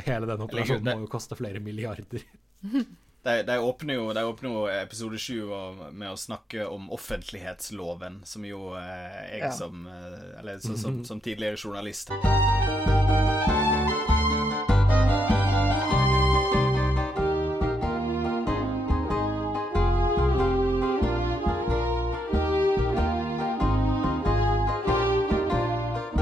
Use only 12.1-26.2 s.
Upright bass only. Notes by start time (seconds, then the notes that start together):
12.24 G1
12.86 G1
13.47 D2
14.09 D2
14.69 G1
15.29 G1
15.92 C2
16.54 C2
17.18 D#2
17.61 A#1
17.82 D#2
18.47 G#1
18.90 D#2
19.10 G#1
19.75 F1
20.17 C2
20.37 F1
21.02 A#1
21.46 F2
21.67 A#1
22.33 D#2
22.77 A#1
22.98 D#2
23.61 G#1
24.04 D#2
24.26 G#1
24.87 A#1
25.31 F2
25.52 A#1
26.16 D#2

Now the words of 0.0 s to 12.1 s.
hele den operasjonen må jo koste flere milliarder. De, de, åpner jo, de åpner jo episode sju med å snakke om offentlighetsloven, som jo eh, jeg ja. som, eh, eller, så, som, som, tidligere journalist